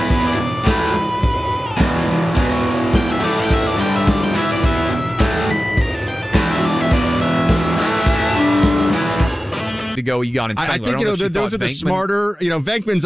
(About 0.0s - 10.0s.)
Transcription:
0.00 0.35 E3 medium
0.00 0.37 B3 loud
0.00 0.37 E4 medium
0.00 0.24 B4 loud
0.09 kick loud
0.09 crash medium
0.09 shaker loud
0.27 0.66 D5 medium
0.35 0.59 E2 medium
0.35 0.59 B2 medium
0.35 shaker medium
0.64 0.92 A2 medium
0.64 0.93 E3 loud
0.64 0.93 A3 loud
0.64 kick loud
0.64 snare loud
0.64 crash medium
0.64 shaker loud
0.70 1.78 B4 loud
0.96 shaker medium
1.23 kick loud
1.23 crash medium
1.23 shaker loud
1.52 shaker medium
1.77 2.32 E2 loud
1.77 2.34 B2 loud
1.77 2.34 E3 loud
1.77 kick loud
1.77 snare loud
1.77 crash medium
1.77 shaker medium
2.09 shaker medium
2.34 3.20 E2 medium
2.34 3.19 B2 loud
2.34 3.19 E3 loud
2.34 kick loud
2.34 crash medium
2.34 shaker loud
2.66 shaker medium
2.94 3.08 G5 loud
2.94 kick loud
2.94 snare loud
2.94 crash medium
2.94 shaker loud
3.11 3.24 E5 medium
3.20 3.77 A2 loud
3.20 3.77 E3 loud
3.20 3.78 A3 loud
3.20 3.37 D5 medium
3.20 shaker medium
3.40 3.52 G5 loud
3.50 3.67 E5 medium
3.50 kick loud
3.50 crash medium
3.50 shaker loud
3.67 3.80 D5 medium
3.76 4.34 G2 loud
3.76 4.33 D3 loud
3.76 4.33 G3 loud
3.76 shaker medium
3.80 3.93 G5 medium
3.96 4.09 E5 loud
4.07 4.22 D5 medium
4.07 kick loud
4.07 snare loud
4.07 crash medium
4.07 shaker loud
4.23 4.36 G5 medium
4.33 4.90 E3 medium
4.33 4.91 B3 medium
4.33 4.92 E4 medium
4.33 4.50 E5 medium
4.33 shaker medium
4.52 4.65 D5 medium
4.63 5.20 E5 loud
4.63 kick loud
4.63 crash medium
4.63 shaker loud
4.90 5.14 E2 medium
4.90 5.14 B2 medium
4.90 shaker medium
5.18 5.48 A2 medium
5.18 5.48 E3 medium
5.18 5.49 A3 loud
5.18 kick loud
5.18 snare loud
5.18 crash medium
5.18 shaker loud
5.49 5.78 B5 medium
5.49 shaker medium
5.77 kick loud
5.77 crash medium
5.77 shaker loud
5.81 5.94 A#5 medium
5.94 6.07 A5 loud
6.07 6.21 G5 medium
6.07 shaker medium
6.23 6.38 A5 loud
6.34 6.90 E2 loud
6.34 6.91 B2 loud
6.34 6.91 E3 loud
6.34 kick loud
6.34 snare loud
6.34 crash medium
6.34 shaker medium
6.38 6.51 G5 loud
6.52 6.65 E5 loud
6.64 6.81 D5 loud
6.64 shaker medium
6.81 6.93 E5 loud
6.91 7.77 E2 medium
6.91 7.78 B2 loud
6.91 7.77 E3 loud
6.91 7.21 D5 medium
6.91 kick loud
6.91 crash medium
6.91 shaker medium
7.21 8.89 E5 loud
7.21 shaker medium
7.49 kick loud
7.49 snare loud
7.49 crash medium
7.49 shaker medium
7.78 8.34 A2 loud
7.78 8.35 E3 loud
7.78 8.35 A3 loud
7.78 shaker medium
8.06 kick loud
8.06 crash medium
8.06 shaker medium
8.34 8.91 G2 medium
8.34 8.92 D3 loud
8.34 8.92 G3 medium
8.34 shaker medium
8.63 kick loud
8.63 snare loud
8.63 crash medium
8.63 shaker medium
8.92 9.20 E3 medium
8.92 9.21 B3 medium
8.92 9.21 E4 medium
8.92 shaker medium
9.19 kick loud
9.19 crash loud
9.53 9.79 E5 medium
9.53 9.80 A5 medium
9.80 9.96 E5 medium
9.80 9.96 A5 medium

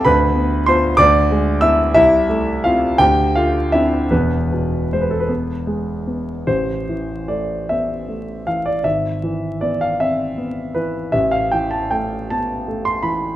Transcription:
0.05 0.97 D2 medium
0.05 0.64 B4 medium
0.05 0.68 B5 loud
0.35 0.67 B3 medium
0.66 0.97 B3 medium
0.66 0.97 F4 medium
0.66 0.98 C5 medium
0.66 0.99 C6 loud
0.97 1.92 D2 medium
0.97 1.59 D5 loud
0.97 1.62 D6 loud
1.31 1.83 G#3 medium
1.61 1.92 B3 soft
1.61 1.92 E4 medium
1.61 1.93 E5 medium
1.61 1.95 E6 loud
1.94 2.97 C2 medium
1.94 2.61 E4 medium
1.94 2.64 E5 loud
2.29 2.86 A3 medium
2.64 2.97 C4 soft
2.64 2.97 E4 medium
2.64 2.98 F4 medium
2.64 3.00 F5 medium
2.98 4.07 D2 medium
2.98 3.33 G4 medium
2.98 3.35 G5 loud
3.35 3.96 A3 soft
3.35 3.71 F4 medium
3.35 3.73 F5 medium
3.72 4.08 C4 soft
3.72 4.08 D4 medium
3.72 4.09 E4 medium
3.72 4.11 E5 medium
4.11 6.43 E1 medium
4.11 6.43 E2 medium
4.11 4.89 B3 medium
4.11 4.93 B4 medium
4.52 5.15 B2 soft
4.93 5.53 G#3 soft
4.93 5.02 C5 medium
5.01 5.11 B4 medium
5.11 5.20 A4 medium
5.20 5.29 B4 medium
5.29 5.90 B3 medium
5.67 6.30 G#3 soft
6.07 6.47 B3 soft
6.47 8.81 A1 medium
6.47 7.29 C5 medium
6.89 7.53 E3 soft
7.28 7.92 A3 soft
7.28 7.68 D5 medium
7.69 8.09 B3 soft
7.69 8.47 E5 medium
8.09 8.70 A3 soft
8.47 8.85 E3 soft
8.47 8.66 F5 medium
8.66 8.85 D5 medium
8.84 11.09 G#1 soft
8.84 9.60 E5 medium
9.23 9.84 E3 soft
9.61 10.23 B3 soft
9.61 9.80 D5 medium
9.81 10.00 F5 medium
10.00 10.38 C4 soft
10.00 10.75 E5 medium
10.38 10.98 B3 soft
10.75 11.13 E3 soft
10.75 11.12 B4 medium
11.12 13.36 A1 medium
11.12 11.32 E5 medium
11.31 11.51 F5 medium
11.52 12.13 E3 soft
11.52 11.71 G5 medium
11.71 11.90 A5 medium
11.91 12.51 A3 soft
11.91 12.28 G5 medium
12.30 12.67 B3 soft
12.30 12.86 A5 medium
12.68 13.27 A3 soft
12.85 13.04 C6 medium
13.03 13.36 E3 soft
13.03 13.36 B5 medium

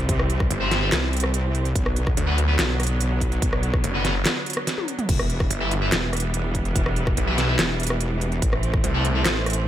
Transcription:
0.00 1.71 E3 medium
0.00 1.72 G3 medium
0.00 1.71 C4 medium
0.09 0.49 C2 loud
0.09 kick loud
0.09 closed hi-hat medium
0.19 cross-stick medium
0.30 closed hi-hat medium
0.40 kick loud
0.40 cross-stick medium
0.51 0.91 G1 loud
0.51 closed hi-hat medium
0.61 0.79 C4 medium
0.61 0.79 G4 medium
0.61 0.79 C5 medium
0.71 snare medium
0.71 closed hi-hat medium
0.82 0.88 C4 medium
0.82 0.88 G4 medium
0.82 0.88 C5 loud
0.92 1.74 C2 loud
0.92 snare loud
0.92 clap medium
0.92 closed hi-hat medium
1.13 closed hi-hat soft
1.17 closed hi-hat medium
1.20 cross-stick medium
1.20 closed hi-hat medium
1.34 closed hi-hat medium
1.55 closed hi-hat medium
1.65 closed hi-hat soft
1.75 2.16 B1 loud
1.75 5.05 D3 medium
1.75 5.06 F#3 medium
1.75 5.06 B3 medium
1.75 kick loud
1.75 closed hi-hat medium
1.86 cross-stick medium
1.96 closed hi-hat medium
2.07 kick loud
2.07 cross-stick medium
2.17 2.57 D2 loud
2.17 closed hi-hat medium
2.27 2.38 B3 medium
2.27 2.38 F#4 medium
2.27 2.38 B4 medium
2.38 closed hi-hat medium
2.48 2.55 B3 medium
2.48 2.55 F#4 medium
2.48 2.55 B4 medium
2.59 3.41 B1 loud
2.59 snare loud
2.59 clap medium
2.59 closed hi-hat medium
2.80 cross-stick medium
2.80 closed hi-hat medium
2.83 closed hi-hat medium
2.87 closed hi-hat medium
3.01 closed hi-hat medium
3.21 kick medium
3.21 closed hi-hat medium
3.32 closed hi-hat soft
3.42 3.82 B1 loud
3.42 kick loud
3.42 closed hi-hat medium
3.53 cross-stick medium
3.63 closed hi-hat medium
3.74 kick loud
3.74 cross-stick medium
3.84 4.24 F#1 loud
3.84 closed hi-hat medium
3.94 4.13 B3 medium
3.94 4.13 F#4 medium
3.94 4.13 B4 medium
4.05 snare medium
4.05 closed hi-hat medium
4.26 snare loud
4.26 clap medium
4.26 closed hi-hat medium
4.46 closed hi-hat medium
4.50 closed hi-hat medium
4.53 cross-stick medium
4.53 closed hi-hat medium
4.67 snare medium
4.67 closed hi-hat medium
4.78 high tom medium
4.88 closed hi-hat medium
4.99 closed hi-hat soft
4.99 mid tom medium
5.09 5.49 E1 loud
5.09 9.67 E3 medium
5.09 8.39 G3 medium
5.09 8.39 B3 medium
5.09 kick loud
5.09 closed hi-hat medium
5.09 crash medium
5.19 cross-stick medium
5.30 closed hi-hat medium
5.40 kick loud
5.40 cross-stick medium
5.51 5.91 G1 loud
5.51 closed hi-hat medium
5.61 5.72 E4 medium
5.61 5.72 B4 medium
5.61 5.72 E5 loud
5.71 closed hi-hat medium
5.82 5.89 E4 medium
5.82 5.89 B4 medium
5.82 5.89 E5 medium
5.92 6.74 E1 loud
5.92 snare loud
5.92 clap medium
5.92 closed hi-hat medium
6.13 cross-stick medium
6.13 closed hi-hat medium
6.17 closed hi-hat medium
6.20 closed hi-hat medium
6.34 closed hi-hat medium
6.55 kick medium
6.55 closed hi-hat medium
6.65 closed hi-hat soft
6.76 7.16 E1 loud
6.76 kick loud
6.76 closed hi-hat medium
6.86 cross-stick medium
6.96 closed hi-hat medium
7.07 kick loud
7.07 cross-stick medium
7.17 7.57 B1 loud
7.17 closed hi-hat medium
7.27 7.46 E4 medium
7.27 7.46 B4 medium
7.27 7.46 E5 medium
7.38 snare medium
7.38 closed hi-hat medium
7.48 7.55 E4 medium
7.48 7.55 B4 medium
7.48 7.55 E5 medium
7.59 8.41 E1 loud
7.59 snare loud
7.59 clap loud
7.59 closed hi-hat medium
7.80 closed hi-hat medium
7.83 closed hi-hat medium
7.87 cross-stick medium
7.87 closed hi-hat medium
8.01 closed hi-hat medium
8.21 closed hi-hat medium
8.32 closed hi-hat soft
8.42 8.82 A1 loud
8.42 9.67 A3 medium
8.42 9.67 C4 medium
8.42 kick loud
8.42 closed hi-hat medium
8.53 cross-stick medium
8.63 closed hi-hat medium
8.74 kick loud
8.74 cross-stick medium
8.84 9.24 C2 loud
8.84 closed hi-hat medium
8.94 9.05 A3 medium
8.94 9.05 E4 medium
8.94 9.05 A4 medium
9.05 closed hi-hat medium
9.15 9.22 A3 medium
9.15 9.22 E4 medium
9.15 9.22 A4 medium
9.26 9.67 A1 loud
9.26 snare loud
9.26 clap loud
9.26 closed hi-hat medium
9.46 cross-stick medium
9.46 closed hi-hat soft
9.50 closed hi-hat medium
9.53 closed hi-hat medium

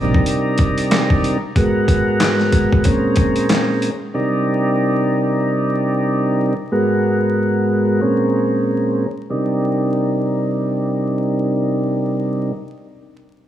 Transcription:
0.00 0.19 A#1 loud
0.00 1.38 C3 medium
0.00 1.38 G3 medium
0.00 1.38 D4 medium
0.00 1.38 D#4 medium
0.00 1.38 A#4 loud
0.15 kick medium
0.26 closed hi-hat medium
0.58 kick loud
0.58 closed hi-hat medium
0.78 closed hi-hat medium
0.91 snare loud
0.91 clap medium
0.91 closed hi-hat medium
1.10 kick medium
1.24 closed hi-hat medium
1.55 2.85 G#2 loud
1.55 2.83 G#3 medium
1.55 2.85 B3 medium
1.55 2.85 F#4 medium
1.55 2.84 A#4 loud
1.55 kick loud
1.55 closed hi-hat medium
1.88 kick medium
1.88 closed hi-hat medium
2.20 snare loud
2.20 clap loud
2.20 closed hi-hat medium
2.40 snare soft
2.52 kick medium
2.52 closed hi-hat medium
2.72 kick medium
2.84 3.90 A#2 medium
2.84 3.90 G#3 medium
2.84 3.90 C4 medium
2.84 3.90 C#4 medium
2.84 3.90 A#4 loud
2.84 kick medium
2.84 closed hi-hat medium
3.16 kick loud
3.16 closed hi-hat medium
3.36 closed hi-hat medium
3.49 snare loud
3.49 clap medium
3.49 closed hi-hat medium
3.82 closed hi-hat medium
4.14 6.54 C3 medium
4.14 6.54 G3 medium
4.14 6.54 D4 medium
4.14 6.54 D#4 medium
4.14 6.54 A#4 loud
6.72 8.01 G#2 loud
6.72 8.00 G#3 medium
6.72 8.01 B3 medium
6.72 8.01 F#4 medium
6.72 8.00 A#4 loud
8.01 9.06 A#2 medium
8.01 9.06 G#3 medium
8.01 9.06 C4 medium
8.01 9.07 C#4 medium
8.01 9.07 A#4 loud
9.30 12.52 C3 medium
9.30 12.52 G3 medium
9.30 12.52 D4 medium
9.30 12.52 D#4 medium
9.30 12.52 A#4 medium

